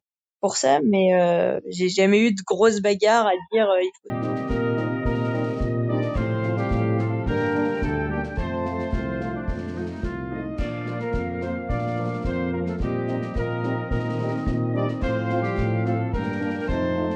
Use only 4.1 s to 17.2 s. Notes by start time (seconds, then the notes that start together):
Already playing: A#2 C3 D#3 G3 C4 G4 D#5
4.22 G3 C4 D#4, snare
4.36 snare
4.48 A#2 A#3 A#4, concert bass drum, snare
4.77 G3 C4 D#4, snare
5.05 A#2 A#3 A#4, concert bass drum, snare
5.34 G3 C4 D#4
5.60 A#2, concert bass drum, snare
5.88 G3 C4 D4 D#4 D5
6.02 snare
6.15 A2 C3 F3 C4 C5 F5, concert bass drum, snare, crash
6.43 F3 C4 F4, snare
6.57 G3 G4, snare
6.71 A2, concert bass drum, snare
6.99 F3 A3 C4 F4 A4, snare
7.26 G2 D3 G3 A#3 D4 A#4 G5, concert bass drum, snare
7.55 A#3 D4
7.82 D2 A3 A4, concert bass drum, snare
8.09 G3 A#3 D4 G4
8.24 snare
8.37 F2 F3 A3 C4 C5 A5, concert bass drum, snare
8.65 F3 A3 F4, snare
8.79 snare
8.93 C2 F4, concert bass drum, snare
9.21 F3 A3 F4, snare
9.35 D4
9.48 F2, concert bass drum, snare
9.75 F3 A3 D#4 F4
10.03 C2 F4, concert bass drum, snare
10.31 F3 A3 D#4 F4 D#5
10.58 A#2 F3 A#3 D4 D5 F5, concert bass drum, snare, crash
10.86 F3 A#3 F4, snare
11.00 A#3 A#4, snare
11.14 F2, concert bass drum, snare
11.41 F3 A#3 C4 F4 C5, snare
11.69 A#2 D4 D5, concert bass drum, snare
11.98 F3 A#3 F4
12.24 F2 C4 C5, concert bass drum, snare
12.53 F3 A#3 F4 A#4
12.66 A3 A4, snare
12.80 A#2 G3 C4 G4 D#5, concert bass drum, snare
13.08 G3 C4 D#4, snare
13.22 snare
13.36 A#2 A#3 A#4, concert bass drum, snare
13.63 G3 C4 D#4, snare
13.90 A#2 D#3 A#3 A#4, concert bass drum, snare
14.20 G3 C4 D#4
14.46 A#2, concert bass drum, snare
14.74 G3 C4 D4 D#4 D5
14.88 snare
15.02 A2 F3 C4 C5 F5, concert bass drum, snare, crash
15.29 F3 C4 F4, snare
15.43 G3 G4, snare
15.58 A2, concert bass drum, snare
15.85 F3 A3 C4 F4 A4, snare
16.13 G2 A#3 D4 A#4 G5, concert bass drum, snare
16.41 A#3 D4
16.68 F2 A3 C4 D#4 C5 A5, concert bass drum, snare
16.96 A3 D#4 F4
17.10 snare